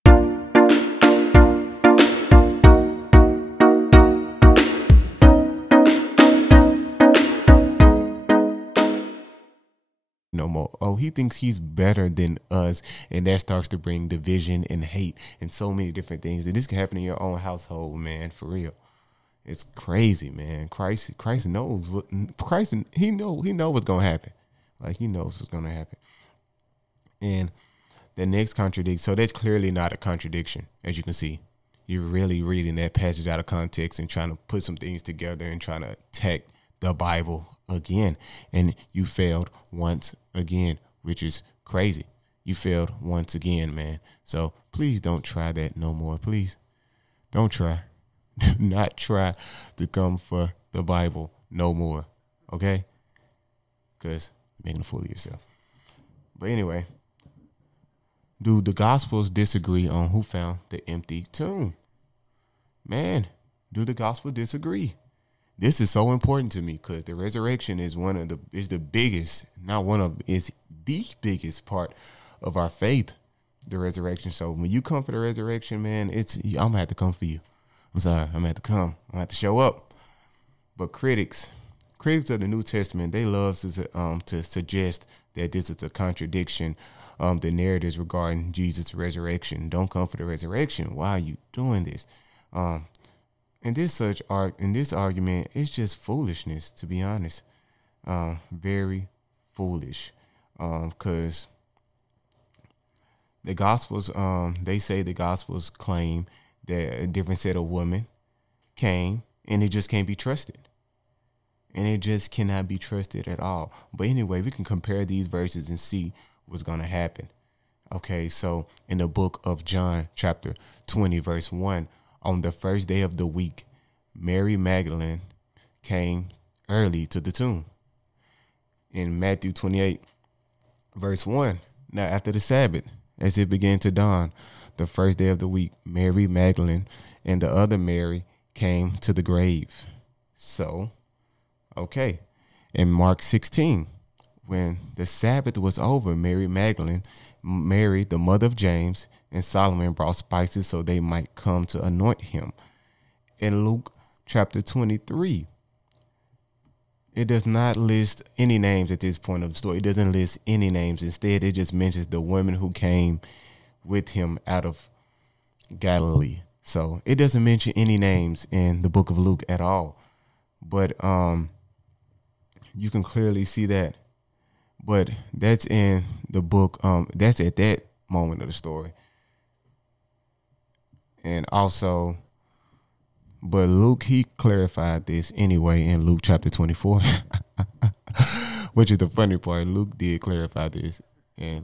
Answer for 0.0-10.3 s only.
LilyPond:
<<
  \new Staff \with { instrumentName = "Synth pluck" } { \time 4/4 \key bes \phrygian \tempo 4 = 93 <bes d' f'>16 r8 <bes d' f'>16 r8 <bes d' f'>16 r16 <bes d' f'>16 r8 <bes d' f'>16 r8 <bes d' f'>16 r16 | <bes ees' ges'>16 r8 <bes ees' ges'>16 r8 <bes ees' ges'>16 r16 <bes ees' ges'>16 r8 <bes ees' ges'>16 r4 | <b cis' dis'>16 r8 <b cis' dis'>16 r8 <b cis' dis'>16 r16 <b cis' dis'>16 r8 <b cis' dis'>16 r8 <b cis' dis'>16 r16 | <aes ces' ees'>16 r8 <aes ces' ees'>16 r8 <aes ces' ees'>16 r2 r16 | }
  \new DrumStaff \with { instrumentName = "Drums" } \drummode { \time 4/4 bd4 sn8 sn8 bd4 sn8 bd8 | bd8. bd16 r4 bd8. bd16 sn8 bd8 | bd4 sn8 sn8 bd4 sn8 bd8 | bd4 r8 sn8 r4 r4 | }
>>